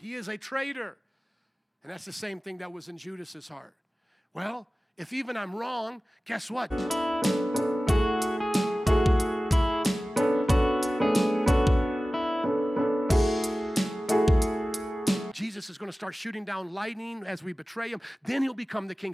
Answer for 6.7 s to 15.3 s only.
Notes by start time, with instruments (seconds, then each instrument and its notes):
Already playing: upright piano B3 C#4 D4 A4, clean electric guitar F#4
6.78 snare
6.90 clean electric guitar E4, closed hi-hat
7.22 upright piano B3 C#4 D4 A4, snare, closed hi-hat
7.54 upright piano B3 C#4 D4 A4, closed hi-hat
7.87 upright piano A3 E4 F#4 G#4, clean electric guitar F#4, kick, closed hi-hat
8.22 closed hi-hat
8.40 clean electric guitar G#4
8.54 snare, closed hi-hat
8.86 upright piano A3 E4 F#4 G#4, clean electric guitar F#4, kick, closed hi-hat
9.06 kick
9.20 closed hi-hat
9.51 clean electric guitar E4, kick, closed hi-hat
9.85 snare, closed hi-hat
10.16 upright piano B3 C#4 D4 A4, closed hi-hat
10.48 upright piano B3 C#4 D4 A4, clean electric guitar F#4, kick, closed hi-hat
10.83 closed hi-hat
11.00 upright piano A3 B3 C#4 D4, clean electric guitar G#4
11.15 snare, closed hi-hat
11.46 upright piano B3 C#4 D4 A4, clean electric guitar F#4, kick, closed hi-hat
11.67 kick
12.14 clean electric guitar E4
12.44 upright piano B3 C#4 D4 A4
12.76 upright piano B3 C#4 D4 A4
13.09 upright piano A3 E4 F#4 G#4, kick, closed hi-hat, crash
13.44 closed hi-hat
13.76 snare, closed hi-hat
14.08 upright piano A3 E4 F#4 G#4, closed hi-hat
14.28 kick
14.42 closed hi-hat
14.74 closed hi-hat
15.07 snare, closed hi-hat